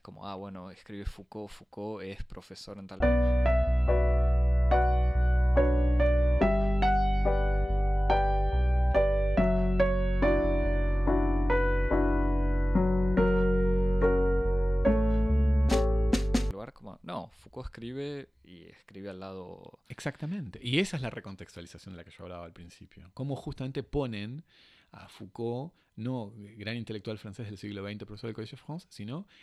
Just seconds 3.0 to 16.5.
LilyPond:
<<
  \new Staff \with { instrumentName = "Grand piano" } { \time 4/4 \key b \minor \tempo 4 = 71 d''8 e''4. fis''4 cis''8 d''8 | e''8 fis''4. g''4 d''8 e''8 | cis''8 d''4. b'2 | ais'4 ais'4 cis''4. r8 | }
  \new Staff \with { instrumentName = "Upright piano" } { \time 4/4 \key b \minor b4 <fis' b' d''>4 <fis' b' d''>4 <d' fis' b'>4 | g4 <g' b' d''>4 <g' b' d''>4 <g' b' d''>8 fis8~ | fis8 <d' e' fis'>4 <d' e' fis'>4 <d' e' fis'>4 fis8 | fis4 <cis' fis' ais'>4 a4 <g' a' cis''>4 | }
  \new Staff \with { instrumentName = "Sub bass" } { \clef bass \time 4/4 \key b \minor b,,8. b,,16 b,,4. b,,4. | g,,4. g,,4 b,,8 g,,8 fis,,8~ | fis,,8. fis,,16 fis,,4. fis,,4. | fis,,4. fis,,8 a,,8 cis,8 a,,8 g,,8 | }
  \new DrumStaff \with { instrumentName = "Drums" } \drummode { \time 4/4 r4 r4 r4 r4 | r4 r4 r4 r4 | r4 r4 r4 r4 | r4 r4 r4 sn8 sn16 sn16 | }
>>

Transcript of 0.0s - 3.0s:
como, ah, bueno, escribe Foucault, Foucault es profesor en tal